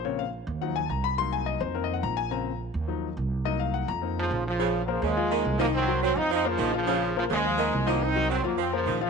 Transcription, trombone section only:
\new Staff \with { instrumentName = "Trombone section" } { \clef bass \time 4/4 \key bes \minor \tempo 4 = 211 << { r1 | r1 | r1 | r2 r8 f4 f8~ |
f8.~ f32 ges32 f8 aes2 bes8 | c'4 c'8 ees'8 ees'8 f4 f8~ | f4 f8 aes2 bes8 | ees'4 c'8 bes8 c'8 f4 f8 | } \\ { r1 | r1 | r1 | r2 r8 des4 des8~ |
des4 des8 f2 ges8 | ges4 ges8 c'8 c'8 des4 des8~ | des4 des8 f2 ges8 | c'4 ges8 ges8 f8 des4 des8 | } >> }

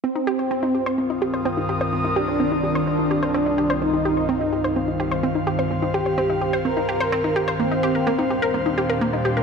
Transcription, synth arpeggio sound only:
\new Staff \with { instrumentName = "Synth arpeggio sound" } { \time 4/4 \key c \minor \tempo 4 = 127 c'16 ees'16 g'16 c''16 c'16 ees'16 g'16 c''16 c'16 ees'16 g'16 c''16 c'16 ees'16 g'16 c''16 | c'16 ees'16 g'16 c''16 c'16 ees'16 g'16 c''16 c'16 ees'16 g'16 c''16 c'16 ees'16 g'16 c''16 | c'16 ees'16 g'16 c''16 c'16 ees'16 g'16 c''16 c'16 ees'16 g'16 c''16 c'16 ees'16 g'16 c''16 | c'16 ees'16 g'16 c''16 c'16 ees'16 g'16 c''16 c'16 ees'16 g'16 c''16 c'16 ees'16 g'16 c''16 |
bes16 ees'16 g'16 bes'16 bes16 ees'16 g'16 bes'16 bes16 ees'16 g'16 bes'16 bes16 ees'16 g'16 bes'16 | }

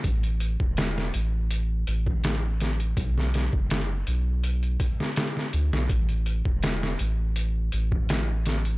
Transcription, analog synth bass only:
\new Staff \with { instrumentName = "Analog synth bass" } { \clef bass \time 4/4 \key b \phrygian \tempo 4 = 82 a,,8. e,,8. a,,4 a,,4. | b,,8. fis,,8. b,,4 r4 d,16 b,,16 | a,,8. e,,8. a,,4 a,,4. | }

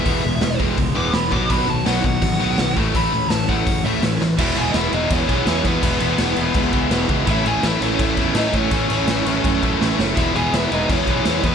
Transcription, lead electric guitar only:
\new Staff \with { instrumentName = "Lead electric guitar" } { \time 4/4 \key e \major \tempo 4 = 166 << { e''4. r4 d'''8 b''8 d'''8 | b''8 a''8 fis''8 fis''2 r8 | b''4 a''8 fis''4 e''8 r4 | e''8 gis''16. dis''32 e''8 dis''8 cis''4. b'8~ |
b'2.~ b'8 r8 | e''8 gis''8 e''8 cis''8 e''4 dis''8 cis''8~ | cis''2.~ cis''8 r8 | e''8 gis''8 e''8 dis''8 cis''4. b'8 | } \\ { r1 | r1 | r1 | e'8 gis'8 e'8 dis'8 cis'4. b8~ |
b2.~ b8 r8 | e'8 gis'8 e'8 cis'8 e'4 dis'8 cis'8~ | cis'2.~ cis'8 r8 | e'8 gis'8 e'8 dis'8 cis'4. b8 | } >> }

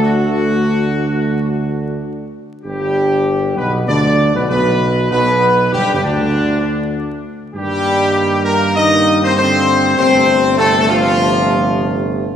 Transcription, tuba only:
\new Staff \with { instrumentName = "Tuba" } { \clef bass \time 4/4 \key g \major \tempo 4 = 98 d,2.~ d,8 r8 | g,,4. b,,8 d,8. b,,16 b,,4 | b,,4 \tuplet 3/2 { g,,8 g,,16 d,8.~ } d,4. r8 | g,1 |
g,,1 | }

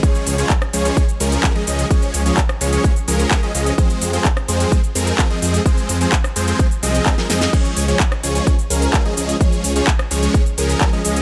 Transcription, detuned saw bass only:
\new Staff \with { instrumentName = "Detuned saw bass" } { \clef bass \time 4/4 \key des \major \tempo 4 = 128 r8 des,8 r8 des,8 r8 des,8 r8 des,8 | r8 des,8 r8 des,8 r8 des,8 r8 des,8 | r8 f,8 r8 f,8 r8 f,8 r8 f,8 | r8 f,8 r8 f,8 r8 c,8 r8 f,8 |
r8 des,8 r8 des,8 r8 des,8 r8 des,8 | r8 des,8 r8 des,8 r8 des,8 r8 des,8 | }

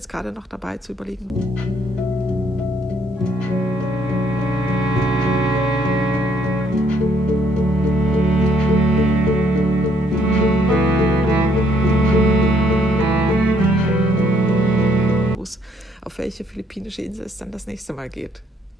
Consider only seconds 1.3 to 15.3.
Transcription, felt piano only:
\new Staff \with { instrumentName = "Felt piano" } { \time 3/4 \key b \minor \tempo 4 = 103 b,,8 g8 <fis' e''>8 fis,8 <fis' e''>8 g8 | b,,8 <fis cis''>8 <d' cis''>8 <fis cis''>8 <d' cis''>8 <fis cis''>8 | b,,8 <fis cis''>8 <d' cis''>8 <fis cis''>8 <d' cis''>8 <fis cis''>8 | d,8 <fis a'>8 <d' a'>8 <fis a'>8 <d' a'>8 <fis a'>8 |
d,8 <fis a'>8 <d' a'>8 <fis a'>8 <d' a'>8 <fis a'>8 | cis,8 <fis a'>8 <e' a'>8 <fis a'>8 <e' a'>8 <fis a'>8 | cis,8 <fis a'>8 <e' a'>8 <fis a'>8 <e' a'>8 <fis a'>8 | e,8 <g b'>8 <e' b'>8 <g b'>8 <e' b'>8 <g b'>8 | }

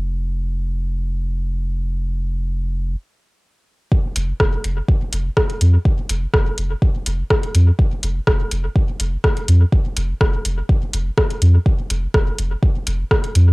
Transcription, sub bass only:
\new Staff \with { instrumentName = "Sub bass" } { \clef bass \time 4/4 \key c \phrygian \tempo 4 = 124 f,,1~ | f,,2 r2 | r8 f,,8 f,,8 f,,8 r8 f,,8 r8 f,8 | r8 f,,8 f,,8 f,,8 r8 f,,8 r8 f,8 |
r8 f,,8 f,,8 f,,8 r8 f,,8 r8 f,8 | r8 f,,8 f,,8 f,,8 r8 f,,8 r8 f,8 | r8 f,,8 f,,8 f,,8 r8 f,,8 r8 f,8 | }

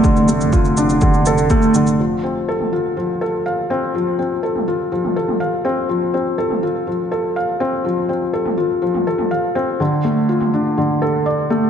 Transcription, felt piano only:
\new Staff \with { instrumentName = "Felt piano" } { \time 4/4 \key d \minor \tempo 4 = 123 d8 a8 f'8 d'8 d8 a'8 a8 d8 | f8 c'8 a'8 f'8 f8 a'8 f''8 c'8 | f8 c'8 a'8 f'8 f8 a'8 f''8 c'8 | f8 c'8 a'8 f'8 f8 a'8 f''8 c'8 |
f8 c'8 a'8 f'8 f8 a'8 f''8 c'8 | d8 a8 f'8 d'8 d8 a'8 d''8 a8 | }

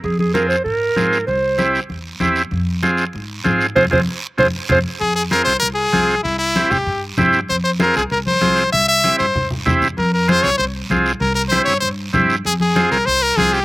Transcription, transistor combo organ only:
\new Staff \with { instrumentName = "Transistor combo organ" } { \time 4/4 \key f \minor \tempo 4 = 193 r4 <c' f' aes'>8 r4. <c' f' aes'>8 r8 | r4 <c' e' g'>8 r4. <c' e' g'>8 r8 | r4 <c' f' aes'>8 r4. <c' f' aes'>8 r8 | <c' f' aes'>8 <c' f' aes'>8 r4 <c' f' aes'>8 r8 <c' f' aes'>8 r8 |
r4 <c' f' aes'>8 r4. <c' f' aes'>8 r8 | r4 <c' e' g'>8 r4. <c' e' g'>8 r8 | r4 <c' f' aes'>8 r4. <c' f' aes'>8 r8 | r4 <c' e' g'>8 r4. <c' e' g'>8 r8 |
r4 <c' f' aes'>8 r4. <c' f' aes'>8 r8 | r4 <c' e' g'>8 r4. <c' e' g'>8 r8 | r4 <c' f' aes'>8 r4. <c' f' aes'>8 r8 | }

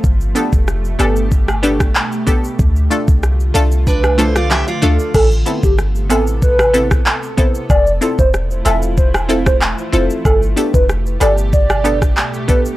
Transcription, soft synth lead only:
\new Staff \with { instrumentName = "Soft synth lead" } { \time 4/4 \key a \minor \tempo 4 = 94 r1 | r1 | a'16 r8 g'16 r8 a'16 r16 b'8. r8. c''16 r16 | d''8 r16 c''16 r8 e''16 r16 c''16 r8 c''16 r8 c''16 r16 |
a'16 r8 b'16 r8 d''16 r16 d''8. r8. b'16 r16 | }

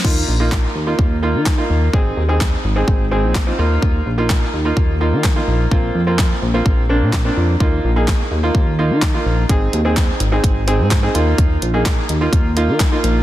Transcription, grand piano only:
\new Staff \with { instrumentName = "Grand piano" } { \time 4/4 \key aes \lydian \tempo 4 = 127 <bes ees' f'>8 r16 <bes ees' f'>8. r16 <bes ees' f'>8 r16 <bes ees' f'>8 r16 <bes ees' f'>8 r16 | <c' ees' aes'>8 r16 <c' ees' aes'>8. r16 <c' ees' aes'>8 r16 <c' ees' aes'>8 r16 <c' ees' f'>16 <bes ees' f'>8~ | <bes ees' f'>8 r16 <bes ees' f'>8. r16 <bes ees' f'>8 r16 <bes ees' f'>8 r16 <bes ees' f'>8 r16 | <bes c' f'>8 r16 <bes c' f'>8. r16 <bes c' f'>8 r16 <bes c' d'>8 r16 <bes c' d'>8 r16 |
<bes ees' f'>8 r16 <bes ees' aes'>8. r16 <bes ees' f'>8 r16 <bes ees' f'>8 r16 <bes ees' f'>8 r16 | <c' ees' aes'>8 r16 <c' ees' aes'>8. r16 <c' ees' aes'>8 r16 <c' ees' aes'>8 r16 <c' ees' aes'>16 <bes ees' f'>8~ | <bes ees' f'>8 r16 <bes ees' aes'>8. r16 <bes ees' f'>8 r16 <bes ees' f'>8 r16 <bes ees' f'>8 r16 | }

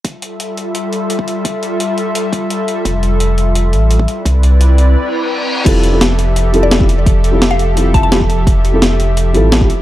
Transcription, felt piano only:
\new Staff \with { instrumentName = "Felt piano" } { \time 4/4 \key f \lydian \tempo 4 = 171 r1 | r1 | r1 | r1 |
<g c' e' f' a'>8. <g c' e' f' a'>16 r4. <g c' e' f' a'>8. <g c' e' f' g'>16 r8 | r8. <g c' e' f' a'>16 r4 <g c' e' f' g'>4 <g c' e' f' g'>16 r8. | r8. <g c' e' f' a'>16 r4. <g c' e' f' a'>8. <g c' e' f' g'>16 r8 | }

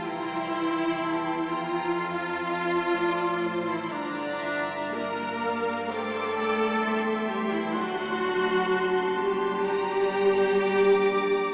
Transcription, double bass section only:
\new Staff \with { instrumentName = "Double bass section" } { \clef bass \time 4/4 \key g \dorian \tempo 4 = 63 c,4 e,4 f,4 a,4 | g,2. e,4 | d,4 fis,,4 g,,4 bes,,4 | }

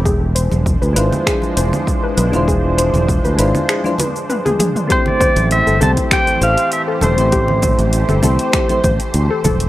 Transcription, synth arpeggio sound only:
\new Staff \with { instrumentName = "Synth arpeggio sound" } { \time 4/4 \key a \minor \tempo 4 = 99 gis'16 r16 c''16 r8 b'16 b'16 r16 gis'16 r16 c''16 r8 b'16 b'16 r16 | gis'16 r16 c''16 r8 b'16 b'16 r16 gis'16 r16 b'16 r16 b'16 gis'16 gis'16 r16 | g'16 r16 c''16 r8 a'16 a'16 r16 g'16 r16 c''16 r8 a'16 a'16 r16 | g'16 r16 c''16 r8 a'16 a'16 r16 g'16 r16 c''16 r8 a'16 a'16 r16 | }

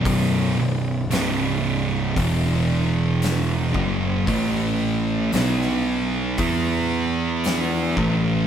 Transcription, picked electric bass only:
\new Staff \with { instrumentName = "Picked electric bass" } { \clef bass \time 4/4 \key e \dorian \tempo 4 = 57 b,,,8 b,,,8 c,,4 e,,4. fis,,8 | a,,4 b,,4 e,4. a,,8 | }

